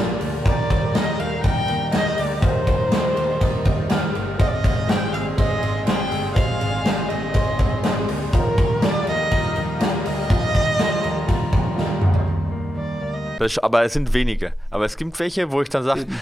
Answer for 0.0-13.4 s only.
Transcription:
Already playing: A#1 A#2 F3 A#3 D4 F4 A#4 D5 F5 G5 C6 D6
0.09 F3 A#3 D4 A#4
0.21 D2 A#3, open hi-hat, ride
0.44 D#2 D#3 G3 A#3 D#4 G4 A#4 D5 A#5, kick, hi-hat pedal, ride
0.49 G4
0.70 D#2 G3, kick, ride
0.82 A#3 D#4 G4
0.94 D#2 D#4 G4 A#4 D#5, snare, ride
1.19 D#2 D#3 G3 A#3 D#4 G4 F5, ride
1.43 D#2 G3 G4 A#4 D#5 G5, kick, ride
1.67 D#2 D#3 G3 A#3 D#4 G4, ride
1.92 D#2 G3 G4 A#4 D#5, snare, ride
2.05 A#3 D#4 G4
2.18 D2 A#3 D5, open hi-hat, ride
2.41 D#2 D#3 G3 A#3 D#4 G4 A#4 C5 D#5, kick, hi-hat pedal, ride
2.67 D#2 G3, kick, ride
2.79 A#3 D#4 G4
2.91 D#2 D#4 G4 A#4 D#5 D6, snare, ride
3.15 D#2 D#3 G3 A#3 D#4 G4, ride
3.40 D#2 G3 G4 A#4 D#5 D#6, kick, ride
3.64 D#2 D#3 G3 A#3 D#4 G4 G6, kick, ride
3.89 D#2 G3 G4 A#4 D#5 F6, snare, ride
4.01 A#3 D#4 G4
4.15 G1 A#3, ride
4.38 G#1 G#2 G#3 C4 D#4 G#4 C5 D#5 C6 D#6, kick, ride
4.48 D5
4.54 D#5
4.64 G#1 G#3, kick, ride
4.75 G#3 C4 D#4 G#4
4.87 G#1 D#4 G#4 C5 D#5 G5, snare, ride
5.12 G#1 G#2 D#3 G#3 C4 D#4 G#4 F5, ride
5.37 G#1 G#3 G#4 C5 D#5, kick, ride
5.61 G#1 G#2 D#3 G#3 C4 D#4 G#4, ride
5.86 G#1 G#3 G#4 C5 D#5 G5, snare, ride
5.98 G#3 C4 D#4 G#4
6.11 G1 C4, open hi-hat, ride
6.35 G#1 G#2 G#3 C4 D#4 G#4 C5 D#5 F5, kick, hi-hat pedal, ride
6.60 G#1 G#3, ride
6.72 G#3 C4 D#4 G#4
6.85 G#1 D#4 G#4 C5 D#5, snare, ride
7.09 G#1 G#2 D#3 G#3 C4 D#4 G#4 D#5, ride
7.34 G#1 G#3 G#4 C5 D#5 C6, kick, ride
7.58 G#1 G#2 D#3 G#3 C4 D#4 G#4, kick, ride
7.83 G#1 G#3 G#4 C5 D#5, snare, ride
7.96 G#3 C4 D#4 G#4
8.08 D2 A#3, open hi-hat, ride
8.21 C4
8.33 D#2 D#3 F3 A#3 D#4 F4 G4 A#4 D#5 F5 A#5 D#6, kick, hi-hat pedal, ride
8.58 D#2 G3, kick, ride
8.69 A#3 D#4 G4
8.82 D#2 F4 G4 D5 D#5, snare, ride
9.06 D#2 D#3 F3 A#3 D#4 G4 D#5, ride
9.31 D#2 G3 F4 G4 D#5 A#5, kick, ride
9.56 D#2 D#3 F3 A#3 D#4 G4, ride
9.79 D#2 G3 F4 G4 D#5, snare, ride
9.92 A#3 D#4 G4
10.05 D2 A#3 D#5, open hi-hat, ride
10.29 D#2 D#3 F3 A#3 D#4 F4 G4 D#5 F6, kick, hi-hat pedal, ride
10.54 D#2 G3, kick, ride
10.65 A#3 D#4 G4
10.78 D#2 F4 G4 D#5 C6, snare, ride
11.03 D#2 D#3 F3 A#3 D#4 G4 A#5, ride
11.27 D#2 G3 F4 G4 D#5 A#5, kick, ride
11.52 D#2 D#3 F3 G#3 A#3 D#4 G4 G5, kick, ride
11.65 A#3
11.76 D#2 G3 F4 G4 D#5, snare
11.88 A#3 D#4 G4
12.01 D2 G#3, mid tom
12.14 A#3, floor tom
12.24 D#2 D#3 G3 A#3 D#4
12.30 G4
12.52 D#2 A#3
12.76 D#2 G3 D5
13.01 D2 A#3
13.13 D#5
13.25 G3 A#3 D#4 G4

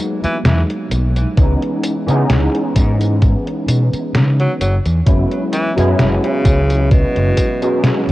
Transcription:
Already playing: F#3 G#3 A#3 B3 D#4
0.24 E3, muted fingered electric bass stroke, closed hi-hat, tambourine
0.45 E2 E3, snare, closed hi-hat, tambourine
0.70 closed hi-hat
0.91 B1, closed hi-hat, tambourine
1.16 closed hi-hat, tambourine
1.37 C#2 E3 G#3 B3 C#4 D#4, kick, closed hi-hat, tambourine
1.62 closed hi-hat
1.83 closed hi-hat, tambourine
2.07 C#3 E3 G#3 B3 C#4 D#4, closed hi-hat, tambourine
2.30 C#2, snare, closed hi-hat, tambourine
2.55 closed hi-hat
2.76 G#2, kick, closed hi-hat, tambourine
3.01 closed hi-hat, tambourine
3.22 kick, closed hi-hat, tambourine
3.47 closed hi-hat
3.68 B2, closed hi-hat, tambourine
3.93 muted fingered electric bass stroke, closed hi-hat, tambourine
4.15 C#3, snare, closed hi-hat, tambourine
4.40 F#3, closed hi-hat
4.60 F#1 F#3, closed hi-hat, tambourine
4.86 E2, closed hi-hat, tambourine
5.06 F#1 F#3 G#3 B3 C#4 E4, kick, closed hi-hat, tambourine
5.32 closed hi-hat
5.53 E3, closed hi-hat, tambourine
5.76 F#2 F#3 G#3 B3 C#4 E4, snare, closed hi-hat, tambourine
5.99 F#1, snare, closed hi-hat, tambourine
6.24 C#3, closed hi-hat
6.45 C#2, kick, closed hi-hat, tambourine
6.70 closed hi-hat, tambourine
6.91 B2, kick, closed hi-hat, tambourine
7.16 F#1, closed hi-hat
7.37 kick, closed hi-hat, tambourine
7.62 F#3 G#3 B3 C#4 F#4, closed hi-hat, tambourine
7.84 snare, closed hi-hat, tambourine

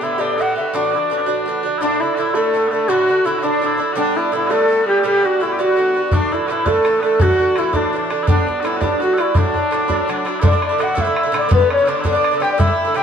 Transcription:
0.01 A2 D3 B3 E4 G4 E5
0.18 A2 D3 B3 D4 G4 D5
0.36 A2 D3 F#4 A4
0.41 B3 G4 F#5
0.56 D3 B3 G4 E5
0.73 A2 E3 D4 F#4 D5
0.91 D4 E4 F#4
0.96 E3 D4
1.10 A2 E3 D4 F#4
1.17 C#4 D4
1.26 A2 E3 D4 F#4
1.46 A2 E3 D4 F#4
1.63 E3 D4 F#4
1.78 A2 D3 D4 E4
1.83 D4 E4
2.00 D3 D4 E4
2.14 A2 D3 E4 F#4
2.19 D4 E4
2.34 A2 D3 A3 D4 E4 A4
2.53 A2 D3 D4 E4
2.67 A3 B3 E4
2.72 D3 D4 A4
2.88 A2 D3 D4 E4 F#4
3.08 D3 D4 E4
3.24 A2 D3 D4 E4
3.39 D4 E4 F#4
3.43 A2 D3 D4
3.62 A2 D3 D4 E4
3.66 E4
3.77 D3 D4 E4
3.92 A2 G3 D4 F#4
3.97 B3 D4
4.15 G3 B3 D4 E4
4.32 A2 G3 B3 D4 E4
4.47 A3 B3 D4 F#4 A4
4.51 A2 G3
4.69 A2 G3 B3 D4
4.82 D4 F#4
4.87 G3 B3 G4
5.00 A2 A3
5.04 G3 B3 D4 G4
5.23 G3 B3 D4 F#4
5.40 A2 G3 B3 D4 E4
5.52 G4
5.59 A2 G3 B3 D4 F#4
5.76 A2 G3 B3 D4
5.94 G3 B3 D4
6.11 A2 E3 A3 D4, bodhran
6.22 bodhran
6.31 E3 A3 D4 E4, bodhran
6.46 A2 E3 E4 F#4, bodhran
6.50 A3 D4 E4
6.66 A2 E3 A3 D4 A4, bodhran
6.84 A2 E3 A3 D4, bodhran
6.99 A3 B3 D4, bodhran
7.03 E3 A3 A4
7.20 A2 E3 A3 D4 F#4, bodhran
7.29 bodhran
7.38 E3 A3 D4, bodhran
7.56 A2 E3 A3 D4 E4, bodhran
7.73 A2 E3 A3 D4, bodhran
7.93 A2 E3 A3 D4
8.10 E3 A3 D4, bodhran
8.23 D4 E4
8.27 A2 G3 B3 D4, bodhran
8.38 bodhran
8.47 G3 B3 D4, bodhran
8.60 A2 D4 F#4
8.64 G3 B3 D4 E4, bodhran
8.76 F#4
8.80 A2 G3 B3 D4, bodhran
9.00 A2 G3 B3 D4 F#4
9.14 D4 A4
9.18 G3 B3 E4, bodhran
9.34 A2 F#3 D4 E4, bodhran
9.54 F#3 D4 E4, bodhran
9.71 A2 F#3 D4 E4, bodhran
9.88 A2 F#3 D4 E4, bodhran
10.08 A2 F#3 D4 E4, bodhran
10.25 F#3 D4 E4, bodhran
10.40 A2 D3 A3 D4 E4, bodhran
10.44 E4 D5
10.51 D3 A3 E4
10.62 D5, bodhran
10.69 D3 A3 E4
10.78 A2 D3 A3 E4 F#4, bodhran
10.83 F#5
10.95 A2 D3 A3 E4 A4, bodhran
11.01 E4 E5
11.07 D3 A3
11.16 bodhran
11.23 D3 A3 E4
11.32 A2 D3 A3 E4, bodhran
11.38 D5
11.49 G2 D3 B3 D4, bodhran
11.53 B4
11.58 D3 B3 D4
11.70 C#4 C#5, bodhran
11.77 D3 B3 D4
11.85 G2 D3 B3 E4, bodhran
11.89 D4 D5
12.01 G2 D3 E4, bodhran
12.05 B3 D4 D5
12.12 D3 B3 D4
12.24 bodhran
12.31 D3 B3 D4
12.38 G2 D3 A4 G5, bodhran
12.42 B3 D4 G4
12.52 D5
12.58 A2 D3 A3 E4 E5, bodhran
12.67 D3 A3 E4
12.85 D3 A3 E4
12.94 A2 D3 A3 E4 G4 G5, bodhran

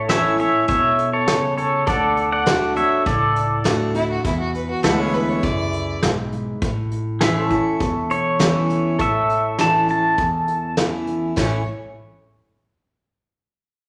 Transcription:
Already playing: A1 A2 A4 C#5 E5
0.09 E3 A3 C#4 E4 C#5 E5, snare, closed hi-hat
0.38 C#4 E4 C#5 E5, closed hi-hat
0.68 E1 B2 C#5 E5, kick, closed hi-hat
0.98 closed hi-hat
1.13 A4 C#5
1.28 C#3, snare, closed hi-hat
1.58 A4 C#5, closed hi-hat
1.87 D2 D3 A4 D5 F#5, kick, closed hi-hat
2.17 closed hi-hat
2.32 D5 F#5
2.46 D3 A3 D4 F#4, snare, closed hi-hat
2.76 D4 F#4 C#5 E5, closed hi-hat
3.06 C#2 A2 A4 D5, kick, closed hi-hat
3.36 closed hi-hat
3.64 D2 D3 A3 D4 F#4, snare, closed hi-hat
3.95 D4 E4 F#4, closed hi-hat
4.10 F#4
4.24 E2 E4, kick, closed hi-hat
4.40 F#4
4.54 B4, closed hi-hat
4.70 F#4
4.83 D2 D3 G#3 B3 E4 A4 B4 F#5, snare, closed hi-hat
4.99 C#5
5.04 G#4
5.11 B4 E5, closed hi-hat
5.29 C#5
5.43 C#2 F#2 D5, kick, closed hi-hat
5.73 closed hi-hat
6.03 B1 G#2, snare, closed hi-hat
6.32 closed hi-hat
6.62 A1 A2, kick, closed hi-hat
6.91 closed hi-hat
7.21 E3 A3 C#4 E4 G#4 B4 E5, snare, closed hi-hat
7.41 A4
7.47 E4 C#5, kick, closed hi-hat
7.52 C#4
7.80 E1 E2, kick, closed hi-hat
8.10 C#5, closed hi-hat
8.39 E3 A3 C#4 E4, snare, closed hi-hat
8.70 closed hi-hat
8.99 A1 A2 A4 C#5 E5, kick, closed hi-hat
9.29 closed hi-hat
9.58 E3 A3 C#4 E4 A5, snare, closed hi-hat
9.88 C#4 E4 A5, closed hi-hat
10.18 E2, kick, closed hi-hat
10.48 closed hi-hat
10.77 E3 A3 C#4 E4, snare, closed hi-hat
11.07 closed hi-hat
11.36 A1 A2 E3 A3 C#4 E4 C#5, kick, snare, crash

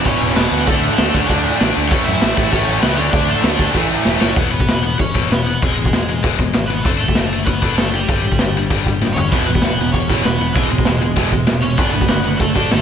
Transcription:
Already playing: E2 B2 E3
0.05 E1 E2 B2 E3 C#4 C#5, kick, crash
0.21 E1, crash
0.36 E1 E2 B2 E3 B3 B4, snare, crash
0.51 D2, crash
0.67 D2 D3 A3 D4 A4, kick, crash
0.83 crash
0.92 A3 A4
0.98 D2, snare, crash
1.14 D2 D3 A3 C#4 D4 C#5, kick, crash
1.27 D2 D3 A3 D4 D5, kick, crash
1.32 D4
1.45 crash
1.59 A1 D3 A3 D4, snare, crash
1.76 D2, crash
1.89 A1 A2 E3 A3 C#4 C#5, kick, crash
2.06 F#2 E4 E5, crash
2.22 A1, snare, crash
2.36 A1 A2 E3 A3, kick, crash
2.52 A1 A2 E3 A3 C#4 C#5, kick, crash
2.67 A1, crash
2.81 C#2 A2 E3 A3 B3 B4, snare, crash
2.96 D2 D3 A3 C#4 D4 C#5, crash
3.12 D2 D4 D5, kick, crash
3.28 A3 A4, crash
3.43 D2 D3 A3 D4, snare, crash
3.57 D2 D3 A3 D4, kick, crash
3.73 A1 A2 E3 A3, kick, crash
3.89 crash
4.05 E1, snare
4.19 F#1 A2 E3 A3 C#4 C#5, snare
4.35 E1 E2 B2 E3 B3 B4, kick, open hi-hat
4.51 E1 E2 B2 B3 B4
4.60 kick
4.67 E1 E2 B2, snare, open hi-hat
4.83 E2 B2
4.98 E1 E2 B2 C#4 C#5, kick, open hi-hat
5.14 E1 E2 B2 E3, kick
5.30 E1 E2 B2 B3 B4, snare, open hi-hat
5.46 E2 B2
5.62 E1 E2 B2 E3 G#3 G#4, kick, open hi-hat
5.77 E1 E2 B2
5.85 kick
5.92 E1 E2 B2, snare, open hi-hat
6.09 E2 B2
6.23 E1 E2 B2 E3, kick, open hi-hat
6.39 E1 E2 B2, kick
6.53 G#1 E2 B2, snare, open hi-hat
6.68 E2 B2 B3 B4
6.83 F#1 D3 A3 A4, kick, open hi-hat
6.88 D4
6.98 F#1 D3 A3 A4
7.02 A3
7.08 kick
7.15 F#1 D3 A3, snare, open hi-hat
7.33 D3 A3
7.45 F#1 D3 A3 B3 B4, kick, open hi-hat
7.62 F#1 D3 A3 D4, kick
7.76 F#1 D3 A3 A4, snare, open hi-hat
7.92 D3 G3 A3 G4
8.08 G1 G2 D3 G3, kick, open hi-hat
8.24 G1 G2 D3
8.32 kick
8.39 G1 G2 D3, snare, open hi-hat
8.57 G2 D3
8.70 G1 G2 D3 G3, kick, open hi-hat
8.86 G1 G2 D3, kick
9.01 G1 G2 D3, snare
9.14 G2 D3 C#4 C#5, floor tom
9.28 E1 B3 B4, kick, crash
9.33 E2 B2 E3
9.46 E1 E2 B2 B3 B4
9.55 kick
9.62 E1 E2 B2, snare, open hi-hat
9.81 E2 B2
9.92 E1 E2 B2 C#4 C#5, kick, open hi-hat
10.10 E1 E2 B2 E3, kick
10.23 E1 E2 B2 B3 B4, snare, open hi-hat
10.41 E2 B2
10.55 E1 E2 B2 E3 G#3 G#4, kick, open hi-hat
10.71 E1 E2 B2
10.78 kick
10.85 E1 E2 B2, snare, open hi-hat
11.01 E2 B2
11.16 E1 E2 B2 E3, kick, open hi-hat
11.31 E1 E2 B2, kick
11.47 E1 E2 B2, snare, open hi-hat
11.62 E2 B2 C#4 C#5
11.77 F#1 D3 A3 B3 D4 B4, kick, open hi-hat
11.93 F#1 D3 A3 B3 B4
12.01 kick
12.08 F#1 D3 A3, snare, open hi-hat
12.24 D3 A3
12.39 F#1 D3 A3 A4, kick, open hi-hat
12.54 F#1 D3 A3 D4 A4, kick
12.71 G#1 D3 A3 A4, snare, open hi-hat

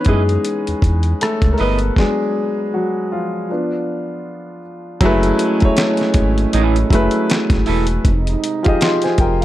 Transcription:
Already playing: E3 B3 C#4 D#4 B4 C#5 D#5
0.05 F#2 E4 G#4 B4, kick, closed hi-hat
0.09 G#3 D#5
0.29 closed hi-hat
0.45 closed hi-hat
0.67 E2, closed hi-hat
0.82 E2, kick, closed hi-hat
1.03 closed hi-hat
1.21 A3 A4, muted clean electric guitar stroke, cross-stick, closed hi-hat
1.42 C#2, kick, cross-stick, closed hi-hat
1.53 A#4
1.58 G1 B3 E4 B4 D#5, open hi-hat
1.79 closed hi-hat
1.96 F#3 G#3 B3 D4 G#4, kick, snare
2.74 F#3 F#4
3.12 F3 F4
3.50 F3 B3 D4
5.00 F#1 F#3 G#3 A3 C#4 E4 G#4, kick, closed hi-hat
5.04 A3 B4
5.23 closed hi-hat
5.39 closed hi-hat
5.60 F#3 A3 E4 G#4, kick, closed hi-hat
5.65 C#5
5.77 snare, closed hi-hat
5.97 snare, closed hi-hat
6.14 G#1, kick, closed hi-hat
6.38 closed hi-hat
6.53 A1 E4 A4 B4, closed hi-hat
6.76 closed hi-hat
6.90 F#1 F#3 A3 E4 G#4, kick, closed hi-hat
6.95 B4
7.11 closed hi-hat
7.30 muted clean electric guitar stroke, snare, closed hi-hat
7.50 G#1, kick, snare, closed hi-hat
7.66 E1 E4 A4 B4, open hi-hat
7.87 closed hi-hat
8.04 F1 C3 G#3 D#4, kick, closed hi-hat
8.27 closed hi-hat
8.44 closed hi-hat
8.63 F3 F4 G4 G#4, kick, closed hi-hat
8.68 D#5
8.81 D#5 C6, snare, closed hi-hat
9.02 C5 G#5, snare, closed hi-hat
9.18 F1 A#4 G5, kick, closed hi-hat
9.41 F5

